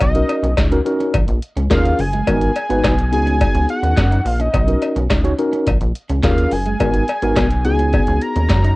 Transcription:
0.00 analog synth bass B1, clean electric guitar B3, analog synth lead D#5, kick, closed hi-hat, cowbell
0.15 tine electric piano C#4 D#4 F#4 A#4, closed hi-hat
0.29 muted clean electric guitar stroke, closed hi-hat, cowbell
0.43 analog synth bass B1, clean electric guitar C#4, closed hi-hat
0.57 analog synth bass C#2, clean electric guitar D#4, kick, snare, clap, closed hi-hat, cowbell
0.71 tine electric piano C#4 D#4 F#4 A#4, closed hi-hat
0.85 tine electric piano C#4 D#4 F#4 A#4, muted clean electric guitar stroke, closed hi-hat
1.00 clean electric guitar C#4, closed hi-hat
1.14 analog synth bass A#1, clean electric guitar A#3, kick, closed hi-hat, cowbell
1.28 analog synth bass A#1, muted clean electric guitar stroke, closed hi-hat
1.42 closed hi-hat
1.57 analog synth bass C#2, clean electric guitar C#4, closed hi-hat
1.70 analog synth bass D#2, clean electric guitar A#3, tine electric piano C#4 F4 G#4 A#4, analog synth lead F5, kick, snare, clap, closed hi-hat, cowbell
1.85 closed hi-hat
1.99 analog synth bass F#1, analog synth lead G#5, muted clean electric guitar stroke, open hi-hat
2.13 clean electric guitar G#3, closed hi-hat
2.27 analog synth bass G#1, clean electric guitar G#3, tine electric piano B3 D#4 F#4 A#4, kick, closed hi-hat, cowbell
2.41 closed hi-hat
2.56 muted clean electric guitar stroke, closed hi-hat, cowbell
2.70 analog synth bass G#1, tine electric piano B3 D#4 F#4 B4, clean electric guitar B3, closed hi-hat
2.84 analog synth bass B1, clean electric guitar D#4, kick, snare, clap, closed hi-hat, cowbell
2.98 closed hi-hat
3.12 analog synth bass C#2, tine electric piano B3 D#4 F#4 G#4, analog synth lead G#5, muted clean electric guitar stroke, closed hi-hat
3.26 clean electric guitar C#4, closed hi-hat
3.41 clean electric guitar B3, analog synth lead G#5, kick, closed hi-hat, cowbell
3.55 analog synth bass C#2, closed hi-hat
3.69 analog synth lead F#5, muted clean electric guitar stroke, closed hi-hat
3.83 analog synth bass D#2, clean electric guitar C#4, closed hi-hat
3.97 analog synth bass F#2, kick, snare, clap, closed hi-hat, cowbell
4.11 clean electric guitar D#4, closed hi-hat
4.25 analog synth bass A#1, analog synth lead F5, muted clean electric guitar stroke, open hi-hat
4.40 clean electric guitar C#4, analog synth lead D#5, closed hi-hat
4.54 analog synth bass B1, clean electric guitar B3, kick, closed hi-hat, cowbell
4.68 tine electric piano C#4 D#4 F#4 A#4, closed hi-hat
4.82 muted clean electric guitar stroke, closed hi-hat, cowbell
4.96 analog synth bass B1, clean electric guitar C#4, closed hi-hat
5.10 analog synth bass C#2, clean electric guitar D#4, kick, snare, clap, closed hi-hat, cowbell
5.24 tine electric piano C#4 D#4 F#4 C#5, closed hi-hat
5.39 tine electric piano C#4 D#4 F#4 A#4, muted clean electric guitar stroke, closed hi-hat
5.53 clean electric guitar C#4, closed hi-hat
5.67 analog synth bass A#1, clean electric guitar A#3, kick, closed hi-hat, cowbell
5.81 analog synth bass A#1, muted clean electric guitar stroke, closed hi-hat
5.95 closed hi-hat
6.10 analog synth bass C#2, clean electric guitar C#4, closed hi-hat
6.23 analog synth bass D#2, clean electric guitar A#3, tine electric piano C#4 F4 G#4 A#4, analog synth lead F5, kick, snare, clap, closed hi-hat, cowbell
6.38 closed hi-hat
6.51 analog synth bass F#1, analog synth lead G#5, muted clean electric guitar stroke, open hi-hat
6.66 clean electric guitar G#3, closed hi-hat
6.80 analog synth bass G#1, clean electric guitar G#3, tine electric piano B3 D#4 F#4 A#4, kick, closed hi-hat, cowbell
6.94 closed hi-hat
7.08 muted clean electric guitar stroke, closed hi-hat, cowbell
7.22 analog synth bass G#1, tine electric piano B3 D#4 F#4 A#4, clean electric guitar B3, closed hi-hat
7.36 analog synth bass B1, clean electric guitar D#4, kick, snare, clap, closed hi-hat, cowbell
7.51 closed hi-hat
7.65 analog synth bass C#2, tine electric piano B3 D#4 F#4 G#4, analog synth lead G#5, muted clean electric guitar stroke, closed hi-hat
7.79 clean electric guitar C#4, closed hi-hat
7.93 clean electric guitar B3, kick, closed hi-hat, cowbell
8.07 analog synth bass C#2, closed hi-hat
8.21 analog synth lead A#5, muted clean electric guitar stroke, closed hi-hat
8.36 analog synth bass D#2, clean electric guitar C#4, closed hi-hat
8.49 analog synth bass F#2, kick, snare, clap, closed hi-hat, cowbell
8.64 clean electric guitar D#4, closed hi-hat

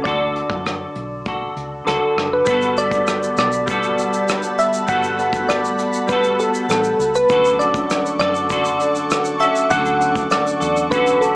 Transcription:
0.02 fingered electric bass D2, clean electric guitar D3 F#4, synth keys D5, kick, closed hi-hat
0.07 clean electric guitar A4
0.36 closed hi-hat
0.49 fingered electric bass F#2, kick
0.66 cross-stick, closed hi-hat
0.95 fingered electric bass B1, closed hi-hat
1.26 clean electric guitar F#4 A4, kick, closed hi-hat
1.56 fingered electric bass C#2, closed hi-hat
1.85 fingered electric bass C#2, clean electric guitar D3 F#4 A4, synth keys A4, cross-stick, closed hi-hat
2.16 fingered electric bass F#1, cross-stick, closed hi-hat
2.33 synth keys B4
2.45 fingered electric bass G1, clean electric guitar G3 B3 F#4, tine electric piano G3 B3 F#4 A4, ambient pad G3 F#5 A5 B5, synth keys B4, kick, closed hi-hat, shaker
2.50 clean electric guitar A4
2.61 shaker
2.76 tine electric piano G3 B3 F#4 A4, synth keys D5, closed hi-hat, shaker
2.91 tine electric piano G3 B3 F#4 A4, kick, shaker
3.07 cross-stick, closed hi-hat, shaker
3.23 shaker
3.37 fingered electric bass B1, synth keys D5, cross-stick, closed hi-hat, shaker
3.52 shaker
3.66 clean electric guitar G3 B3 F#4, kick, closed hi-hat, shaker
3.71 clean electric guitar A4
3.83 shaker
3.98 closed hi-hat, shaker
4.13 shaker
4.28 cross-stick, closed hi-hat, shaker
4.43 shaker
4.58 synth keys E5, closed hi-hat, shaker
4.73 shaker
4.87 fingered electric bass G1, clean electric guitar G3 B3 F#4, tine electric piano G3 B3 F#4 A4, synth keys F#5, kick, closed hi-hat, shaker
4.92 clean electric guitar A4
5.03 shaker
5.18 tine electric piano G3 B3 F#4 A4, closed hi-hat, shaker
5.32 tine electric piano G3 A3 F#4 A4, kick, shaker
5.40 tine electric piano B3
5.49 synth keys D5, cross-stick, closed hi-hat, shaker
5.64 shaker
5.78 fingered electric bass A1, closed hi-hat, shaker
5.93 shaker
6.07 clean electric guitar G3 B3, synth keys B4, kick, closed hi-hat, shaker
6.11 clean electric guitar F#4 A4
6.24 shaker
6.39 synth keys A4, closed hi-hat, shaker
6.54 shaker
6.69 fingered electric bass A1, synth keys A4, cross-stick, closed hi-hat, shaker
6.84 shaker
6.99 fingered electric bass C#2, closed hi-hat, shaker
7.15 synth keys B4, shaker
7.29 fingered electric bass D2, clean electric guitar D3 F#4 A4, tine electric piano F#3 C#4 D4 A4, ambient pad A4 F#5 C#6 D6, synth keys B4, kick, closed hi-hat, shaker
7.45 shaker
7.59 tine electric piano F#3 C#4 D4 F#4, synth keys D5, closed hi-hat, shaker
7.74 tine electric piano F#3 A3 D4 A4, kick, shaker
7.90 cross-stick, closed hi-hat, shaker
8.06 shaker
8.19 fingered electric bass F#2, clean electric guitar F#4 A4, synth keys D5, cross-stick, closed hi-hat, shaker
8.34 shaker
8.50 clean electric guitar D3 F#4 A4, kick, closed hi-hat, shaker
8.65 shaker
8.80 closed hi-hat, shaker
8.95 shaker
9.11 cross-stick, closed hi-hat, shaker
9.24 shaker
9.40 clean electric guitar A4, synth keys E5, closed hi-hat, shaker
9.42 clean electric guitar C#4 F#4, shaker
9.55 shaker
9.69 fingered electric bass D2, clean electric guitar D3 F#4 A4, tine electric piano F#3 C#4 D4 A4, synth keys F#5, kick, closed hi-hat, shaker
9.85 shaker
10.00 tine electric piano F#3 C#4 D4 A4, closed hi-hat, shaker
10.15 tine electric piano F#3 A3 D4 A4, kick, shaker
10.30 synth keys D5, cross-stick, closed hi-hat, shaker
10.46 shaker
10.60 fingered electric bass E2, clean electric guitar F#4 A4, closed hi-hat, shaker
10.77 shaker
10.90 clean electric guitar D3 C#4 F#4, synth keys B4, kick, closed hi-hat, shaker
10.95 clean electric guitar A4
11.07 shaker
11.21 synth keys A4, closed hi-hat, shaker

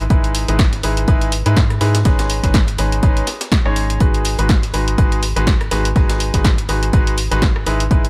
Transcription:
0.10 fm bass G#1, grand piano G#3 D#4 E4 G#4 B4, kick, closed hi-hat
0.24 closed hi-hat
0.35 closed hi-hat, open hi-hat
0.48 fm bass G#1, grand piano G#3 D#4 E4 G#4 B4, closed hi-hat
0.59 kick, snare, closed hi-hat
0.73 snare, closed hi-hat
0.83 fm bass G#1, grand piano G#3 D#4 E4 G#4 B4, closed hi-hat, open hi-hat
0.97 closed hi-hat
1.08 fm bass G#1, grand piano G#3 D#4 E4 G#4 B4, kick, closed hi-hat
1.21 closed hi-hat
1.32 closed hi-hat, open hi-hat
1.46 fm bass G#2, grand piano G#3 D#4 E4 G#4 B4, closed hi-hat
1.57 kick, snare, closed hi-hat
1.70 cross-stick, closed hi-hat
1.81 fm bass G#2, grand piano G#3 D#4 E4 G#4 B4, snare, closed hi-hat, open hi-hat
1.95 snare, closed hi-hat
2.05 fm bass G#1, grand piano G#3 C#4 D#4 G#4 B4, kick, snare, closed hi-hat
2.19 snare, closed hi-hat
2.30 closed hi-hat, open hi-hat
2.43 fm bass G#1, grand piano G#3 C#4 D#4 G#4 B4, kick, snare, closed hi-hat
2.54 kick, snare, closed hi-hat
2.68 closed hi-hat
2.78 fm bass G#1, grand piano G#3 C#4 D#4 G#4 B4, snare, closed hi-hat, open hi-hat
2.92 closed hi-hat
3.03 fm bass G#1, grand piano G#3 C#4 D#4 G#4 B4, kick, closed hi-hat
3.17 closed hi-hat
3.27 snare, closed hi-hat, open hi-hat
3.41 snare, closed hi-hat
3.52 kick, snare, closed hi-hat
3.65 fm bass G#1, grand piano G#3 C#4 D#4 G#4 C#5, cross-stick
3.76 closed hi-hat, open hi-hat
3.90 closed hi-hat
4.00 fm bass G#1, grand piano G#3 D#4 F#4 G#4 B4, kick, closed hi-hat
4.14 closed hi-hat
4.25 closed hi-hat, open hi-hat
4.39 fm bass G#1, grand piano G#3 D#4 F#4 G#4 B4, closed hi-hat
4.49 kick, snare, closed hi-hat
4.63 snare, closed hi-hat
4.74 fm bass G#1, grand piano G#3 D#4 F#4 G#4 B4, closed hi-hat, open hi-hat
4.88 closed hi-hat
4.98 fm bass G#1, grand piano G#3 D#4 F#4 G#4 B4, kick, closed hi-hat
5.12 closed hi-hat
5.23 closed hi-hat, open hi-hat
5.36 fm bass G#1, grand piano G#3 D#4 F#4 G#4 B4, closed hi-hat
5.47 kick, snare, closed hi-hat
5.61 cross-stick, closed hi-hat
5.71 fm bass G#1, grand piano G#3 D#4 F#4 G#4 B4, snare, closed hi-hat, open hi-hat
5.85 closed hi-hat
5.96 fm bass G#1, grand piano G#3 D#4 F#4 G#4 B4, kick, snare, closed hi-hat
6.10 snare, closed hi-hat
6.20 closed hi-hat, open hi-hat
6.34 fm bass G#1, grand piano G#3 D#4 F#4 G#4 B4, kick, snare, closed hi-hat
6.45 kick, snare, closed hi-hat
6.58 closed hi-hat
6.69 fm bass G#1, grand piano G#3 D#4 F#4 G#4 B4, snare, closed hi-hat, open hi-hat
6.83 closed hi-hat
6.93 grand piano G#3 D#4 F#4 G#4 B4, kick, closed hi-hat
7.07 closed hi-hat
7.18 closed hi-hat, open hi-hat
7.31 fm bass G#1, grand piano G#3 D#4 F#4 G#4 B4, snare, closed hi-hat
7.42 kick, snare, closed hi-hat
7.56 cross-stick
7.66 fm bass G#1, grand piano G#3 D#4 E4 G#4 B4, closed hi-hat, open hi-hat
7.80 closed hi-hat
7.91 grand piano G#3 D#4 E4 G#4 B4, kick, closed hi-hat
8.05 closed hi-hat

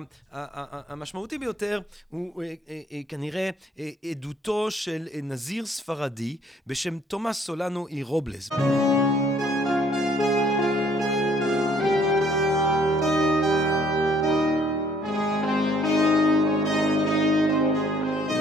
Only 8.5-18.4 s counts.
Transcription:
8.57 tuba C#2, timpani C#3, trombone section C#3 F3, french horn section C#4, trumpet section C#5
9.39 trombone section C#3 F3, french horn section G#4, trumpet section G#5
9.65 french horn section F4, trumpet section F5
9.92 french horn section F4, trumpet section F5
10.18 trombone section C#3 F3, french horn section G#4, trumpet section G#5
10.58 french horn section F4, trumpet section F5
10.99 trombone section C#3 F3, french horn section G#4, trumpet section G#5
11.40 trombone section C3, french horn section F4, trumpet section F5
11.78 tuba D#2, trombone section A#2 G3, french horn section G4, trumpet section G5
12.21 french horn section G4, trumpet section G5
13.02 french horn section D#4, trumpet section D#5
13.42 trombone section A#2 G3, french horn section G4, trumpet section G5
14.22 trombone section A#2 G3, french horn section D#4, trumpet section D#5
15.03 tuba G#1, trombone section C3 G#3, french horn section G#3, trumpet section G#4
15.43 french horn section C4, trumpet section C5
15.83 trombone section C3 G#3, french horn section D#4, trumpet section D#5
16.45 french horn section C#4, trumpet section C#5
16.65 trombone section C3 G#3, french horn section D#4, trumpet section D#5
17.06 french horn section D#4, trumpet section D#5
17.46 trombone section C3 G#3, french horn section C4, trumpet section C5
17.74 french horn section G#3, trumpet section G#4
18.02 french horn section C4, trumpet section C5
18.28 tuba B1, trombone section B2 F#3, french horn section D#4, trumpet section D#5

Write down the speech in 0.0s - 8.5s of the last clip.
המשמעותי ביותר הוא כנראה עדותו של נזיר ספרדי בשם תומאס סולנו אירובלס.